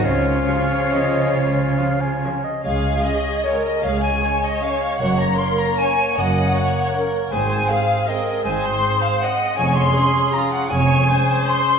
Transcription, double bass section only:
X:1
M:3/4
L:1/8
Q:1/4=154
K:Db
V:1 name="Double bass section" clef=bass
D,,2 z4 | D,,2 z4 | D,,2 z4 | D,,2 z4 |
G,,,2 z4 | G,,,2 z4 | A,,,2 z4 | A,,,2 z4 |
F,,,2 z4 | F,,,2 z4 |]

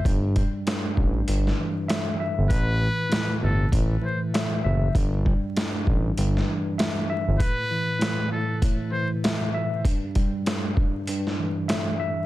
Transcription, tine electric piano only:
X:1
M:4/4
L:1/8
Q:"Swing 16ths" 1/4=98
K:Em
V:1 name="Tine electric piano" clef=bass
G,, G, G,, G,, G,, E, e e | A,, E, A,, A,, A,, E, e e | G,, G, G,, G,, G,, E, e e | A,, E, A,, A,, A,, E, e e |
G,, G, G,, G,, G,, E, e e |]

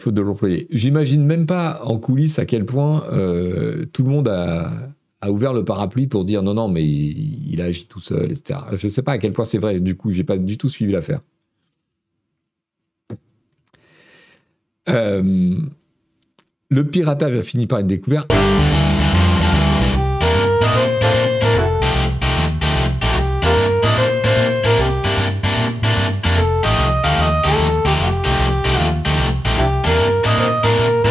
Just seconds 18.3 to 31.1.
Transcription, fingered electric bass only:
X:1
M:4/4
L:1/8
Q:"Swing" 1/4=149
K:F
V:1 name="Fingered electric bass" clef=bass
G,,, D,, D,, D,, F,, E,, D,, =B,,, | C,, E,, G,, A,, B,, A,, B,, A,, | F,,, C,, C,, C,, _E,, D,, C,, B,,, | C,, E,, G,, A,, B,, A,, B,, A,, |
C,, G,, G,, G,, B,, A,, G,, F,, | F,,, A,,, C,, D,, _E,, D,, E,, D,, | F,,, C,, C,, C,, _E,, D,, C,, B,,, | C,, E,, G,, A,, B,, A,, B,, A,, |]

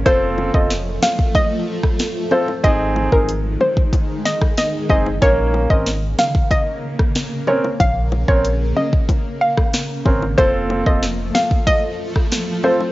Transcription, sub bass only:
X:1
M:4/4
L:1/16
Q:1/4=93
K:Bbm
V:1 name="Sub bass" clef=bass
F,,,3 F,,,3 z8 z2 | A,,,3 A,,,3 z8 G,,,2 | B,,,3 A,,,3 z8 z2 | B,,,3 B,,,3 z8 A,,,2 |
F,,,3 F,,,3 z8 z2 |]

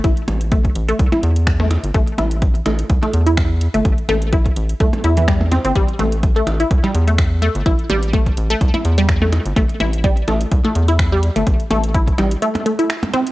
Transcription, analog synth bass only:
X:1
M:4/4
L:1/16
Q:"Swing 16ths" 1/4=126
K:Am
V:1 name="Analog synth bass" clef=bass
A,,, z A,,,4 A,,, z C,, z E,,4- E,, G,,, | A,,, z A,,,4 A,,, z C,, z E,,4- E,, G,,, | A,,, z A,,,4 A,,, z C,, z E,,4- E,, G,,, | A,,, z A,,,4 A,,, z C,, z E,,4- E,, G,,, |
A,,, z A,,,4 A,,, z C,, z E,,4- E,, G,,, | A,,, z A,,,4 A,,, z C,, z E,,4- E,, G,,, | A,,, z A,,,4 A,,, z8 z |]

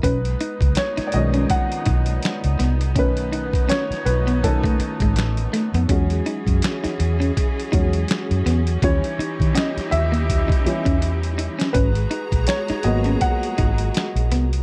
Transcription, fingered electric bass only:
X:1
M:4/4
L:1/16
Q:"Swing 16ths" 1/4=82
K:B
V:1 name="Fingered electric bass" clef=bass
B,,,2 z C,, z2 B,,,2 z2 B,,,2 z C,, =C,,2 | B,,,4 z2 B,,,4 z G,,, =A,,,2 z ^E,, | E,,2 z F,, z2 E,,2 z2 E,,2 z F,, E,,2 | D,, z2 D, z2 D,,4 z E,,4 z |
G,,,2 z A,,, z2 G,,,2 z2 G,,,2 z A,,, =C,,2 |]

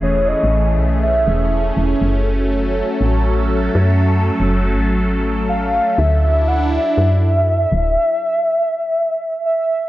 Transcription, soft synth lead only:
X:1
M:4/4
L:1/8
Q:"Swing 16ths" 1/4=121
K:Gblyd
V:1 name="Soft synth lead"
^c e2 z =e3 z | z8 | z6 f2 | =e2 ^f e4- e- |
=e6 e2 |]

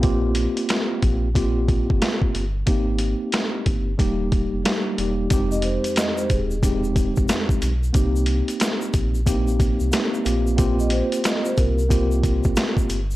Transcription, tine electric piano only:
X:1
M:4/4
L:1/8
Q:"Swing 16ths" 1/4=91
K:Fm
V:1 name="Tine electric piano"
[B,CFG]4 [B,CFG]3 z | [B,CEG]4 [G,B,EG]2 [G,B,EG] [G,B,EG] | [F,,A,CEG]4 [F,,A,CEG]3 z | [B,CEG]4 [B,CEG]2 [B,CEG] [B,CFG] |
[B,CFG]4 [B,CFG]3 z |]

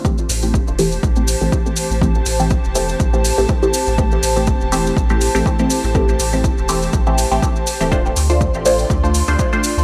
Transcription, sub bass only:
X:1
M:4/4
L:1/16
Q:"Swing 16ths" 1/4=122
K:Am
V:1 name="Sub bass" clef=bass
z2 A,,,3 E,,,3 A,,,3 A,,, z3 A,,,- | A,,,2 A,,,3 E,,,3 A,,,3 A,,, z3 A,,,- | A,,,2 A,,,3 E,,,3 A,,,3 A,,, z3 A,,,- | A,,,2 A,,,3 E,,,3 A,,,3 A,,, z3 D,,,- |
D,,,2 D,,3 A,,,3 D,,3 D,, z3 D,, |]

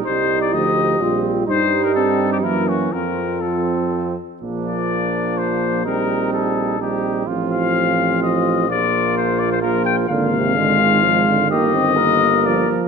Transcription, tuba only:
X:1
M:3/4
L:1/8
Q:1/4=127
K:Cm
V:1 name="Tuba" clef=bass
C,,2 D,,2 B,,,2 | [K:Bb] G,,4 _G,,2 | F,,4- F,, z | B,,,6- |
B,,,6 | A,,,6 | B,,,6 | _A,,,6 |
G,,,6 |]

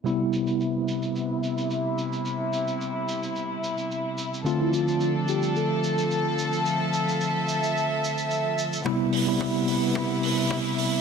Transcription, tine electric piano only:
X:1
M:4/4
L:1/16
Q:1/4=109
K:C
V:1 name="Tine electric piano"
[C,G,B,E]16- | [C,G,B,E]16 | [D,A,CF]16- | [D,A,CF]16 |
[C,G,B,E]3 [C,G,B,E]12- [C,G,B,E] |]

